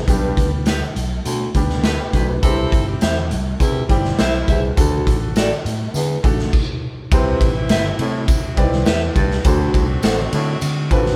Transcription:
0.07 fingered electric bass B1, baritone saxophone G2, upright piano G3 B3 D4 G4, kick, closed hi-hat, tambourine
0.37 fingered electric bass D2, kick, closed hi-hat, tambourine
0.66 clean electric guitar D4 G4 B4, snare, closed hi-hat, tambourine
0.81 high conga
0.96 fingered electric bass B1, closed hi-hat, tambourine, low conga
1.25 baritone saxophone D2, fingered electric bass B2, closed hi-hat, tambourine, muted conga
1.54 fingered electric bass D2, upright piano G3 B3 D4 G4, kick, closed hi-hat, tambourine, muted conga
1.69 snare, high conga
1.84 clean electric guitar D4 G4 B4, upright piano A4, snare, closed hi-hat, tambourine
2.00 upright piano B3 G4
2.13 fingered electric bass B1, baritone saxophone D2, clean electric guitar D4 G4 B4, kick, closed hi-hat, tambourine, high conga
2.28 upright piano D4 B4, low conga
2.42 fingered electric bass C2, baritone saxophone C3, upright piano G3 C4 D4 G4, saxophone section C4 E4 A4, kick, closed hi-hat, tambourine
2.49 upright piano E4
2.72 fingered electric bass G1, kick, closed hi-hat, tambourine, muted conga
2.87 saxophone section C4 E4 G4
3.01 fingered electric bass E2, clean electric guitar G4 C5 E5, snare, closed hi-hat, tambourine, muted conga
3.16 high conga
3.31 fingered electric bass C2, closed hi-hat, tambourine, muted conga, low conga
3.60 baritone saxophone E2, fingered electric bass C3, saxophone section G3 C4 E4, kick, closed hi-hat, tambourine, muted conga
3.89 fingered electric bass G1, upright piano G3 C4 E4 G4, saxophone section G3 B3 D4, kick, closed hi-hat, tambourine
4.04 snare, high conga
4.19 fingered electric bass B1, saxophone section G3 C4 E4, clean electric guitar G4 C5 E5, snare, closed hi-hat, tambourine
4.48 fingered electric bass C2, baritone saxophone E2, clean electric guitar G4 C5 E5, kick, closed hi-hat, tambourine, muted conga, high conga
4.63 low conga
4.77 fingered electric bass D2, baritone saxophone D2, upright piano A3 D4 F#4 A4, kick, closed hi-hat, tambourine
5.07 fingered electric bass A1, kick, closed hi-hat, tambourine
5.21 high conga
5.36 clean electric guitar F#4 A4 D5, snare, closed hi-hat, tambourine
5.51 high conga
5.65 fingered electric bass A2, closed hi-hat, tambourine, muted conga, low conga
5.94 baritone saxophone E2, fingered electric bass D3, closed hi-hat, tambourine, muted conga
6.23 fingered electric bass A1, upright piano A3 D4 F#4 A4, kick, closed hi-hat, tambourine, muted conga
6.39 snare, high conga
6.53 kick, crash
7.11 fingered electric bass C2, baritone saxophone C3, saxophone section E3 C4 E4, upright piano C4 E4 G4 B4 C5, kick, ride, tambourine
7.41 fingered electric bass A1, kick, ride, tambourine, muted conga
7.69 fingered electric bass G1, clean electric guitar G4 B4 E5, snare, ride, tambourine
7.84 high conga
7.99 baritone saxophone A2, fingered electric bass C3, ride, tambourine, muted conga, low conga
8.28 kick, ride, tambourine, muted conga, low conga
8.56 fingered electric bass C2, upright piano C4 D#4 G4 B4 D5, kick, ride, tambourine, muted conga
8.63 upright piano E4
8.72 fingered electric bass C2, snare, high conga
8.86 fingered electric bass E2, clean electric guitar G4 B4 E5, snare, ride, tambourine
9.15 fingered electric bass C2, baritone saxophone G2, kick, ride, tambourine, high conga
9.30 snare, low conga
9.44 baritone saxophone D2, fingered electric bass D2, saxophone section C4 D4 F#4, upright piano C4 D4 F#4 A4 C5, kick, ride, tambourine
9.74 fingered electric bass C2, kick, ride, tambourine
10.03 fingered electric bass A1, clean electric guitar A4 C5 F#5, snare, ride, tambourine
10.18 high conga
10.32 baritone saxophone A2, fingered electric bass D3, ride, tambourine, low conga
10.61 fingered electric bass D3, ride, tambourine, muted conga, low conga
10.91 fingered electric bass A1, upright piano C4 D4 F4 A4 B4, kick, ride, tambourine
10.98 upright piano F#4
11.05 snare, high conga

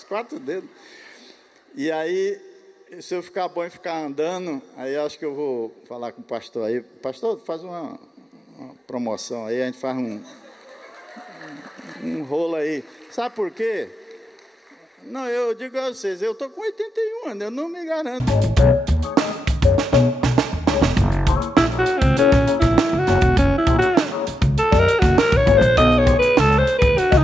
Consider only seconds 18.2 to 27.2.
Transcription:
18.27 upright bass G#1, clean electric guitar A3 D#4 G#4 C#5, snare, closed hi-hat
18.42 upright bass A1, muted clean electric guitar stroke, closed hi-hat
18.56 upright bass B1, clean electric guitar A3 D#4 G#4 C#5, kick, closed hi-hat
18.73 muted clean electric guitar stroke
18.87 upright bass D#2, muted clean electric guitar stroke, closed hi-hat
19.02 clean electric guitar A3 D#4 G#4 C#5, closed hi-hat
19.17 clean electric guitar A3 D#4 G#4 D#5, snare
19.33 closed hi-hat
19.47 muted upright bass stroke, muted clean electric guitar stroke, kick, closed hi-hat
19.62 upright bass F#2, clean electric guitar D#4 G#4 C#5, kick, closed hi-hat
19.66 clean electric guitar A3
19.77 muted upright bass stroke, muted clean electric guitar stroke, snare
19.92 upright bass B2, clean electric guitar A3 D#4 G#4 C#5, snare
20.08 muted clean electric guitar stroke
20.21 upright bass B1, muted clean electric guitar stroke, snare
20.37 muted clean electric guitar stroke, snare
20.53 upright bass D#2
20.66 upright bass C#2, clean electric guitar A3 D#4 G#4 C#5, snare
20.81 upright bass E1, snare
20.97 upright bass F#1, kick, closed hi-hat
21.12 closed hi-hat
21.27 clean electric guitar A#3 E4 G#4 C#5, kick, closed hi-hat
21.42 closed hi-hat
21.57 upright bass A#1, alto saxophone E4, muted clean electric guitar stroke, snare
21.72 clean electric guitar A#3 E4 G#4 C#5, closed hi-hat
21.79 alto saxophone F#4
21.86 muted clean electric guitar stroke, closed hi-hat
21.99 upright bass C#2, alto saxophone C4, muted clean electric guitar stroke, kick, closed hi-hat
22.17 clean electric guitar A#3 E4 G#4 C#5, alto saxophone C#4, muted upright bass stroke, closed hi-hat
22.32 upright bass A#1, kick, snare, closed hi-hat
22.47 clean electric guitar A#3 E4 G#4 C#5, closed hi-hat
22.59 upright bass A#1, alto saxophone E4, kick, snare, closed hi-hat
22.78 snare
22.93 upright bass F#1
22.99 alto saxophone F#4
23.07 upright bass F#1, clean electric guitar A#3 E4 G#4 C#5, snare, closed hi-hat
23.21 upright bass E1, kick, closed hi-hat
23.37 upright bass F#1, alto saxophone C#4, kick, closed hi-hat
23.58 alto saxophone E4
23.66 upright bass A#1, clean electric guitar A#3 E4 G#4 C#5, kick, closed hi-hat
23.78 alto saxophone F#4, closed hi-hat
23.97 muted clean electric guitar stroke, snare
24.11 clean electric guitar A#3 E4 G#4 C#5
24.27 muted upright bass stroke, muted clean electric guitar stroke, closed hi-hat
24.41 upright bass C#2, muted clean electric guitar stroke, kick, closed hi-hat
24.56 alto saxophone A4, muted clean electric guitar stroke, muted upright bass stroke, closed hi-hat
24.71 upright bass F#2, clean electric guitar A#3 E4 G#4 D#5, kick, snare, closed hi-hat
24.79 alto saxophone A#4
24.87 muted clean electric guitar stroke, closed hi-hat
24.99 upright bass F#1, alto saxophone F#4, muted clean electric guitar stroke, kick, snare, closed hi-hat
25.18 alto saxophone A#4, snare
25.32 upright bass A#1, muted clean electric guitar stroke, kick, closed hi-hat
25.37 alto saxophone C#5
25.46 upright bass G#1, clean electric guitar A#3 E4 G#4 C#5, kick, closed hi-hat
25.58 upright bass A#1, alto saxophone C5, muted clean electric guitar stroke
25.62 closed hi-hat
25.77 upright bass B1, alto saxophone D#5, kick, closed hi-hat
25.92 closed hi-hat
25.99 alto saxophone C#5
26.04 clean electric guitar A3 D#4 G#4 C#5, kick, closed hi-hat
26.19 alto saxophone B4, closed hi-hat
26.35 upright bass C#2, muted clean electric guitar stroke, snare
26.39 alto saxophone A4
26.50 clean electric guitar A3 D#4 G#4 C#5, closed hi-hat
26.58 alto saxophone C5
26.65 muted clean electric guitar stroke, closed hi-hat
26.78 upright bass D#2, alto saxophone B4, muted clean electric guitar stroke, kick
26.83 closed hi-hat
26.96 alto saxophone F#4, muted clean electric guitar stroke, muted upright bass stroke, closed hi-hat
27.11 upright bass C#2, clean electric guitar A3 D#4 G#4 D#5, kick, snare, closed hi-hat
27.17 alto saxophone D#4

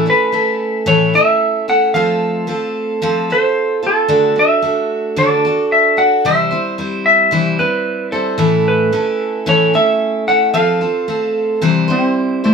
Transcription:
0.06 steel-string acoustic guitar A3 C#4 E4 A4
0.10 electric slide guitar B4
0.32 steel-string acoustic guitar A3 C#4 E4 A4
0.86 steel-string acoustic guitar A2 E3 A3 C#4 E4 A4, electric slide guitar C#5
1.14 steel-string acoustic guitar A3 C#4 E4 A4, electric slide guitar E5
1.68 steel-string acoustic guitar A3 C#4 E4 A4, electric slide guitar F#5
1.94 steel-string acoustic guitar F3 A3 C4 F4 A4, electric slide guitar F5
2.47 steel-string acoustic guitar A3 C4 F4 A4
3.02 steel-string acoustic guitar F3 A3 C4 F4 A4
3.30 steel-string acoustic guitar C4 F4 A4, electric slide guitar C5
3.83 steel-string acoustic guitar C4 F4 A4
3.87 electric slide guitar A4
4.08 steel-string acoustic guitar D3 A3 D4 F#4 A4
4.36 steel-string acoustic guitar D4 F#4 A4, electric slide guitar E5
4.62 steel-string acoustic guitar A3 D4 F#4 A4
5.16 steel-string acoustic guitar D3 A3 D4 F#4 A4, electric slide guitar D5
5.45 steel-string acoustic guitar D4 F#4 A4
5.72 electric slide guitar E5
5.97 steel-string acoustic guitar D4 F#4 A4, electric slide guitar F#5
6.25 steel-string acoustic guitar C3 E3 G3 C4 E4 C5, electric slide guitar E5
6.51 steel-string acoustic guitar G3 C4 E4 C5
6.78 steel-string acoustic guitar G3 C4 E4 C5
7.06 electric slide guitar E5
7.31 steel-string acoustic guitar C3 E3 G3 C4 E4 C5
7.59 steel-string acoustic guitar G3 C4 E4, electric slide guitar B4
8.12 steel-string acoustic guitar G3 C4 E4 C5, electric slide guitar A4
8.38 steel-string acoustic guitar A2 E3 A3 C#4 E4 A4
8.68 electric slide guitar B4
8.92 steel-string acoustic guitar A3 C#4 E4 A4
9.46 steel-string acoustic guitar A2 E3 A3 C#4 E4 A4, electric slide guitar C#5
9.74 steel-string acoustic guitar A3 C#4 E4 A4, electric slide guitar E5
10.28 steel-string acoustic guitar A3 C#4 E4 A4, electric slide guitar F#5
10.54 steel-string acoustic guitar F3 A3 C4 F4 A4, electric slide guitar F5
10.81 steel-string acoustic guitar C4 F4 A4
11.08 steel-string acoustic guitar A3 C4 F4 A4
11.61 steel-string acoustic guitar C3 E3 G3 C4 E4 C5
11.88 steel-string acoustic guitar G3 C4 E4 C5, electric slide guitar C4
12.44 steel-string acoustic guitar G3 C4 E4 C5, electric slide guitar A3

